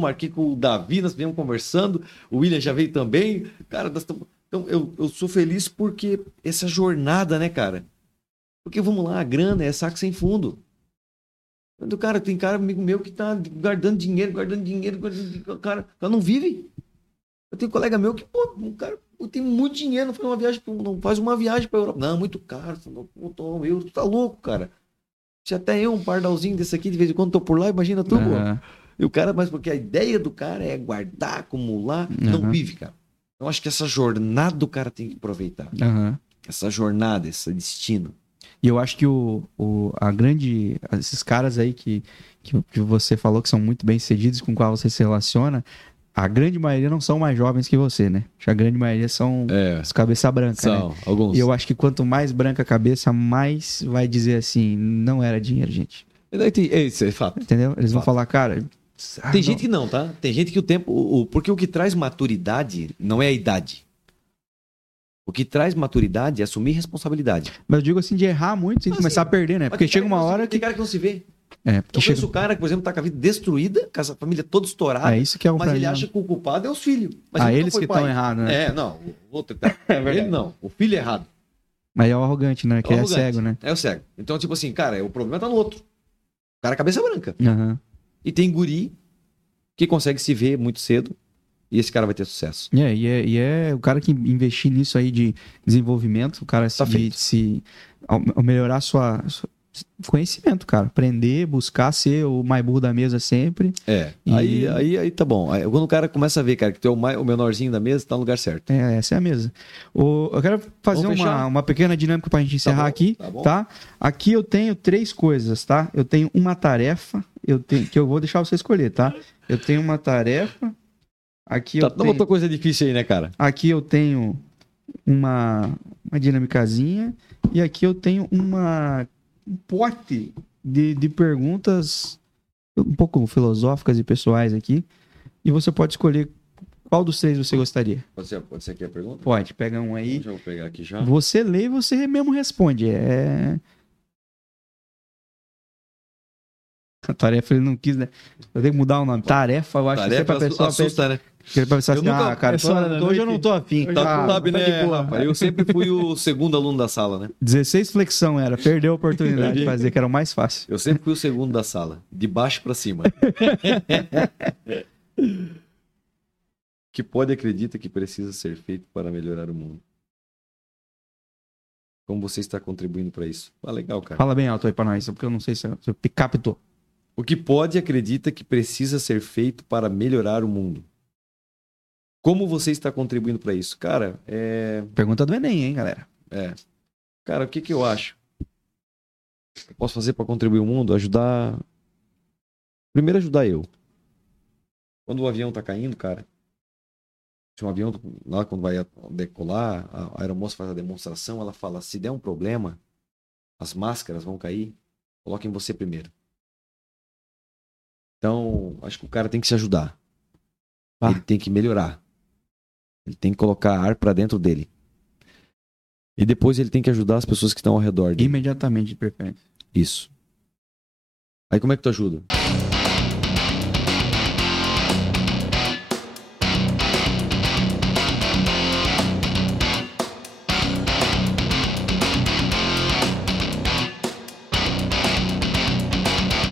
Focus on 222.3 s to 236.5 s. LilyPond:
<<
  \new Staff \with { instrumentName = "Distorted electric guitar" } { \clef bass \time 4/4 \key b \minor \tempo 4 = 118 <b,, fis,>16 <b,, fis,>8 <c, g,>16 <b,, fis,>16 <b,, fis,>8 <b,, fis,>16 <eis, c>16 <b,, fis,>8 <b,, fis,>16 <fis, cis>16 <b,, fis,>16 <d, a,>16 <b,, fis,>16 | <eis, c eis>8. <b,, fis,>16 <b,, fis,>8 <b,, fis,>16 <b,, fis,>8 <e, b,>16 r4. | <b,, fis,>16 <b,, fis,>8 <c, g,>16 <b,, fis,>16 <b,, fis,>8 <b,, fis,>16 <eis, c>16 <b,, fis,>8 <b,, fis,>16 <fis, cis>16 <b,, fis,>16 <d, a,>16 <b,, fis,>16 | <eis, c eis>8. <b,, fis,>16 <b,, fis,>8 <b,, fis,>16 <b,, fis,>8 <e, b,>16 r4. |
<b,, fis,>16 <b,, fis,>8 <c, g,>16 <b,, fis,>16 <b,, fis,>8 <b,, fis,>16 <eis, c>16 <b,, fis,>8 <b,, fis,>16 <fis, cis>16 <b,, fis,>16 <d, a,>16 <b,, fis,>16 | <eis, c eis>8. <b,, fis,>16 <b,, fis,>8 <b,, fis,>16 <b,, fis,>8 <e, b,>16 r4. | <b,, fis,>16 <b,, fis,>8 <c, g,>16 <b,, fis,>16 <b,, fis,>8 <b,, fis,>16 <eis, c>16 <b,, fis,>8 <b,, fis,>16 <fis, cis>16 <b,, fis,>16 <d, a,>16 <b,, fis,>16 | }
  \new Staff \with { instrumentName = "Distorted electric guitar" } { \clef bass \time 4/4 \key b \minor <b,, fis,>16 <b,, fis,>8 <c, g,>16 <b,, fis,>16 <b,, fis,>8 <b,, fis,>16 <eis, c>16 <b,, fis,>8 <b,, fis,>16 <fis, cis>16 <b,, fis,>16 <d, a,>16 <b,, fis,>16 | <eis, c eis>8. <b,, fis,>16 <b,, fis,>8 <b,, fis,>16 <b,, fis,>8 <e, b,>16 r4. | <b,, fis,>16 <b,, fis,>8 <c, g,>16 <b,, fis,>16 <b,, fis,>8 <b,, fis,>16 <eis, c>16 <b,, fis,>8 <b,, fis,>16 <fis, cis>16 <b,, fis,>16 <d, a,>16 <b,, fis,>16 | <eis, c eis>8. <b,, fis,>16 <b,, fis,>8 <b,, fis,>16 <b,, fis,>8 <e, b,>16 r4. |
<b,, fis,>16 <b,, fis,>8 <c, g,>16 <b,, fis,>16 <b,, fis,>8 <b,, fis,>16 <eis, c>16 <b,, fis,>8 <b,, fis,>16 <fis, cis>16 <b,, fis,>16 <d, a,>16 <b,, fis,>16 | <eis, c eis>8. <b,, fis,>16 <b,, fis,>8 <b,, fis,>16 <b,, fis,>8 <e, b,>16 r4. | <b,, fis,>16 <b,, fis,>8 <c, g,>16 <b,, fis,>16 <b,, fis,>8 <b,, fis,>16 <eis, c>16 <b,, fis,>8 <b,, fis,>16 <fis, cis>16 <b,, fis,>16 <d, a,>16 <b,, fis,>16 | }
  \new Staff \with { instrumentName = "Distorted electric guitar" } { \clef bass \time 4/4 \key b \minor <b,, fis,>16 <b,, fis,>8 <c, g,>16 <b,, fis,>16 <b,, fis,>8 <b,, fis,>16 <eis, c>16 <b,, fis,>8 <b,, fis,>16 <fis, cis>16 <b,, fis,>16 <d, a,>16 <b,, fis,>16 | <eis, c eis>8. <b,, fis,>16 <b,, fis,>8 <b,, fis,>16 <b,, fis,>8 <e, b,>16 r4. | <b,, fis,>16 <b,, fis,>8 <c, g,>16 <b,, fis,>16 <b,, fis,>8 <b,, fis,>16 <eis, c>16 <b,, fis,>8 <b,, fis,>16 <fis, cis>16 <b,, fis,>16 <d, a,>16 <b,, fis,>16 | <eis, c eis>8. <b,, fis,>16 <b,, fis,>8 <b,, fis,>16 <b,, fis,>8 <e, b,>16 r4. |
<b,, fis,>16 <b,, fis,>8 <c, g,>16 <b,, fis,>16 <b,, fis,>8 <b,, fis,>16 <eis, c>16 <b,, fis,>8 <b,, fis,>16 <fis, cis>16 <b,, fis,>16 <d, a,>16 <b,, fis,>16 | <eis, c eis>8. <b,, fis,>16 <b,, fis,>8 <b,, fis,>16 <b,, fis,>8 <e, b,>16 r4. | <b,, fis,>16 <b,, fis,>8 <c, g,>16 <b,, fis,>16 <b,, fis,>8 <b,, fis,>16 <eis, c>16 <b,, fis,>8 <b,, fis,>16 <fis, cis>16 <b,, fis,>16 <d, a,>16 <b,, fis,>16 | }
  \new Staff \with { instrumentName = "Picked electric bass" } { \clef bass \time 4/4 \key b \minor b,,,16 b,,,8 c,,16 b,,,16 b,,,8 b,,,16 eis,,16 b,,,8 b,,,16 fis,,16 b,,,16 d,,16 b,,,16 | eis,,8. b,,,16 b,,,8 b,,,16 b,,,8 e,,16 r4. | b,,,16 b,,,8 c,,16 b,,,16 b,,,8 b,,,16 eis,,16 b,,,8 b,,,16 fis,,16 b,,,16 d,,16 b,,,16 | eis,,8. b,,,16 b,,,8 b,,,16 b,,,8 e,,16 r4. |
b,,,16 b,,,8 c,,16 b,,,16 b,,,8 b,,,16 eis,,16 b,,,8 b,,,16 fis,,16 b,,,16 d,,16 b,,,16 | eis,,8. b,,,16 b,,,8 b,,,16 b,,,8 e,,16 r4. | b,,,16 b,,,8 c,,16 b,,,16 b,,,8 b,,,16 eis,,16 b,,,8 b,,,16 fis,,16 b,,,16 d,,16 b,,,16 | }
  \new DrumStaff \with { instrumentName = "Drums" } \drummode { \time 4/4 <cymc bd>16 bd16 cymr16 bd16 <cymr sn>16 bd16 cymr16 bd16 <bd cymr>16 bd16 cymr16 bd16 <cymr sn>16 bd16 <bd cymr>16 bd16 | <bd cymr>8 cymr16 bd16 <cymr sn>8 <bd cymr>16 bd16 cymr16 bd16 cymr8 <cymr sn>8 cymr8 | <bd cymr>16 bd16 cymr16 bd16 <cymr sn>16 bd16 cymr16 bd16 <bd cymr>16 bd16 cymr16 bd16 <cymr sn>16 bd16 <bd cymr>16 bd16 | <bd cymr>8 cymr16 bd16 <cymr sn>8 <bd cymr>16 bd16 cymr16 bd16 cymr8 <cymr sn>8 cymr8 |
<cymc bd>16 bd16 cymr16 bd16 <cymr sn>16 bd16 cymr16 bd16 <bd cymr>16 bd16 cymr16 bd16 <cymr sn>16 bd16 <bd cymr>16 bd16 | <bd cymr>8 cymr16 bd16 <cymr sn>8 <bd cymr>16 bd16 cymr16 bd16 cymr8 <cymr sn>8 cymr8 | <bd cymr>16 bd16 cymr16 bd16 <cymr sn>16 bd16 cymr16 bd16 <bd cymr>16 bd16 cymr16 bd16 <cymr sn>16 bd16 <bd cymr>16 bd16 | }
>>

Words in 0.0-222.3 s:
Marquei com o Davi, nós viemos conversando. O William já veio também. Cara, nós estamos. Então, eu, eu sou feliz porque essa jornada, né, cara? Porque vamos lá, a grana é saco sem fundo. Quando, cara, tem cara amigo meu que tá guardando dinheiro, guardando dinheiro, guardando dinheiro. Cara, cara não vive. Eu tenho um colega meu que, pô, um cara tem muito dinheiro, não faz uma viagem, não faz uma viagem pra Europa. Não, muito caro, não, não tô, eu, tu tá louco, cara. Se até eu, um pardalzinho desse aqui, de vez em quando tô por lá, imagina tu. Aham. E o cara, mas porque a ideia do cara é guardar, acumular, não Aham. vive, cara. Eu acho que essa jornada o cara tem que aproveitar. Aham. Essa jornada, esse destino. E eu acho que o, o, a grande. Esses caras aí que, que, que você falou que são muito bem sucedidos com qual você se relaciona, a grande maioria não são mais jovens que você, né? A grande maioria são É, os cabeça branca, né? são alguns. E eu acho que quanto mais branca a cabeça, mais vai dizer assim, não era dinheiro, gente. É, Isso é fato. Entendeu? Eles vão Fato. falar, cara. ah, Tem não. gente que não, tá? Tem gente que o tempo. O, porque o que traz maturidade não é a idade. O que traz maturidade é assumir responsabilidade. Mas eu digo assim, de errar muito e Ah, começar a perder, né? Porque tem chega uma hora Tem que. cara que não se vê. É, Eu chega. conheço o cara que, por exemplo, tá com a vida destruída, com a família toda estourada, É isso que é um mas ele acha que o culpado é os filhos. Mas Ah, ele eles que estão errados, né? É, não. O outro tá. ele não. O filho é errado. Mas é o arrogante, né? Que É é, o arrogante. cego, né? É o cego. Então, tipo assim, cara, o problema tá no outro. O cara é cabeça branca. Aham. E tem guri que consegue se ver muito cedo e esse cara vai ter sucesso. É, e, é, e é o cara que investir nisso aí de desenvolvimento, o cara Tá se, se ao- ao melhorar sua, sua- conhecimento, cara. Aprender, buscar ser o mais burro da mesa sempre. É. E- Aí, aí, aí tá bom. Aí, quando o cara começa a ver, cara, que tu é o, mai- o menorzinho da mesa, tá no lugar certo. É, essa é a mesa. O, eu quero fazer Vamos uma, fechar? uma pequena dinâmica pra gente encerrar bom, aqui, tá bom. tá? Aqui eu tenho três coisas, tá? Eu tenho uma tarefa, eu tenho que eu vou deixar você escolher, tá? Eu tenho uma tarefa. Aqui Tá, eu não tenho, botou coisa difícil aí, né, cara? aqui eu tenho uma uma dinâmicazinha e aqui eu tenho uma um pote de, de perguntas um pouco filosóficas e pessoais aqui. E você pode escolher qual dos três você gostaria. Pode ser, pode ser aqui a pergunta? Pode, pega um aí. Já vou pegar aqui já. Você lê e você mesmo responde. É. A tarefa ele não quis, né? Eu tenho que mudar o nome. Tarefa, eu acho que é pra Tarefa pessoa assusta, né? Que é pra pessoa Eu assim, nunca- ah, cara, da tô- hoje eu não tô afim. hoje Tá, sabe, tá né, boa. rapaz? Eu sempre fui o segundo aluno da sala, né? 16 flexão era, perdeu a oportunidade de fazer, que era o mais fácil. Eu sempre fui o segundo da sala, de baixo pra cima. que pode acredita que precisa ser feito para melhorar o mundo? Como você está contribuindo para isso? Ah, legal, cara. Fala bem alto aí pra nós, porque eu não sei se se eu captou. O que pode acredita que precisa ser feito para melhorar o mundo? Como você está contribuindo para isso? Cara, é. Pergunta do Enem, hein, galera? É. Cara, o que que eu acho? Eu posso fazer para contribuir o mundo? Ajudar. Primeiro, ajudar eu. Quando o avião tá caindo, cara. Se um avião, lá quando vai decolar, a aeromoça faz a demonstração, ela fala: se der um problema, as máscaras vão cair, coloquem você primeiro. Então, acho que o cara tem que se ajudar. Tá. Ele tem que melhorar. Ele tem que colocar ar para dentro dele. E depois ele tem que ajudar as pessoas que estão ao redor dele. Imediatamente, de preferência. Isso. Aí como é que tu ajuda?